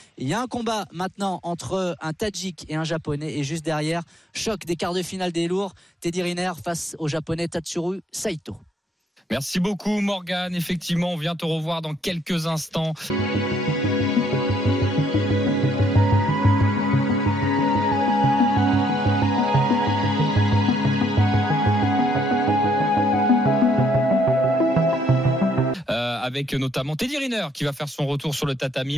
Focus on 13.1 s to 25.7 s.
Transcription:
Already playing: string machine G#3 C#4 F#4 B4 C#5
13.18 synth arpeggio sound G#2
13.35 synth arpeggio sound G#2
13.51 synth arpeggio sound G#2
13.68 synth arpeggio sound D#3
13.84 synth arpeggio sound G#2
14.00 synth arpeggio sound G#2
14.17 synth arpeggio sound B3
14.33 synth arpeggio sound C#3
14.49 synth arpeggio sound G#2
14.65 synth arpeggio sound G#2
14.82 synth arpeggio sound G#2
14.98 synth arpeggio sound D#3
15.14 synth arpeggio sound G#2
15.30 synth arpeggio sound G#2
15.47 synth arpeggio sound B3
15.63 synth arpeggio sound C#3
15.80 synth arpeggio sound G#2
15.95 synth arpeggio sound G#2, soft synth lead A#5
16.12 synth arpeggio sound G#2
16.28 synth arpeggio sound D#3, soft synth lead B5
16.45 synth arpeggio sound G#2
16.61 synth arpeggio sound G#2
16.77 synth arpeggio sound B3
16.93 synth arpeggio sound C#3
17.10 synth arpeggio sound B3, string machine G#4
17.26 synth arpeggio sound G#2, soft synth lead A#5
17.42 synth arpeggio sound G#2
17.59 synth arpeggio sound D#3
17.75 synth arpeggio sound G#2
17.91 synth arpeggio sound G#2, soft synth lead G#5
18.08 synth arpeggio sound B3
18.24 synth arpeggio sound C#3
18.40 synth arpeggio sound B3
18.56 synth arpeggio sound G#2, soft synth lead F#5
18.73 synth arpeggio sound G#2
18.89 synth arpeggio sound D#3
19.06 synth arpeggio sound G#2
19.22 synth arpeggio sound G#2, soft synth lead A#5
19.38 synth arpeggio sound B3
19.54 synth arpeggio sound C#3
19.71 synth arpeggio sound B3
19.87 synth arpeggio sound G#2
20.03 synth arpeggio sound G#2
20.19 synth arpeggio sound D#3
20.36 synth arpeggio sound G#2
20.52 synth arpeggio sound G#2
20.68 synth arpeggio sound B3
20.85 synth arpeggio sound C#3
21.01 synth arpeggio sound B3
21.17 synth arpeggio sound G#2, soft synth lead F#5
21.34 synth arpeggio sound G#2
21.50 synth arpeggio sound D#3, soft synth lead G#5
21.66 synth arpeggio sound G#2
21.82 synth arpeggio sound G#2, soft synth lead F#5
21.99 synth arpeggio sound B3
22.15 synth arpeggio sound C#3
22.31 synth arpeggio sound B3
22.48 synth arpeggio sound G#2, soft synth lead G#5
22.64 synth arpeggio sound G#2
22.80 synth arpeggio sound D#3
22.97 synth arpeggio sound G#2
23.13 synth arpeggio sound G#2, soft synth lead F#5
23.29 synth arpeggio sound B3
23.46 synth arpeggio sound C#3, soft synth lead E5
23.62 synth arpeggio sound B3
23.78 synth arpeggio sound C3, string machine C4
23.95 synth arpeggio sound C3
24.05 string machine E5
24.11 synth arpeggio sound G3
24.22 string machine E4
24.27 synth arpeggio sound C3
24.44 synth arpeggio sound C3
24.54 string machine G4
24.60 synth arpeggio sound E4
24.76 synth arpeggio sound E3
24.93 synth arpeggio sound E4, string machine A#4
25.09 synth arpeggio sound C3
25.25 synth arpeggio sound C3
25.41 synth arpeggio sound G3
25.58 synth arpeggio sound C3

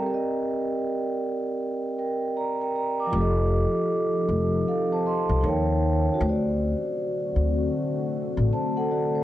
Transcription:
Already playing: vibraphone G5
0.00 vibraphone C4 G4
0.06 vibraphone A#4 D5
0.14 vibraphone D#5
1.98 vibraphone A#4 G5
2.37 vibraphone D5 A#5
2.61 vibraphone A#4 G5
2.76 vibraphone D5 A#5
3.00 vibraphone D6
3.07 vibraphone F3 F4
3.13 upright bass F1, ambient pad F3 C4 D#4 A4, vibraphone G4
3.18 vibraphone A4 D#5
4.28 upright bass F1
4.68 vibraphone A4 F5
4.92 vibraphone C5 A5
5.06 vibraphone D#5 C6
5.29 upright bass C2, vibraphone C5 A5
5.41 upright bass D#2, vibraphone D#4 A#4 C#5
5.47 vibraphone F5 G5
6.14 vibraphone F#4
6.20 upright bass D2, ambient pad D3 A3 C4 F#4, vibraphone C5
6.29 vibraphone D5
7.36 upright bass D2
8.37 upright bass A1
8.53 vibraphone C5 A5
8.77 vibraphone A4 F#5
8.91 vibraphone F#4 D5
9.15 vibraphone C5

